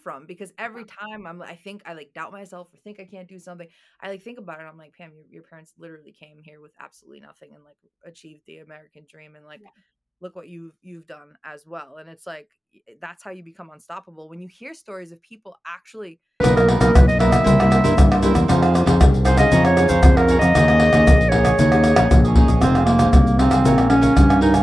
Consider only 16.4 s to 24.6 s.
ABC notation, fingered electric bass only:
X:1
M:4/4
L:1/16
Q:1/4=116
K:Ebmix
V:1 name="Fingered electric bass" clef=bass
=B,,,3 B,,, B,,,4 C,,3 G,, G,,3 =E,, | F,,3 F,, C,,4 F,,3 F,, F,,3 F,, | E,,3 E,, B,,,4 E,,3 B,,, B,,,3 B,,, | [K:Fm] F,,,4 C,,3 C,, B,,,4 G,,4 |]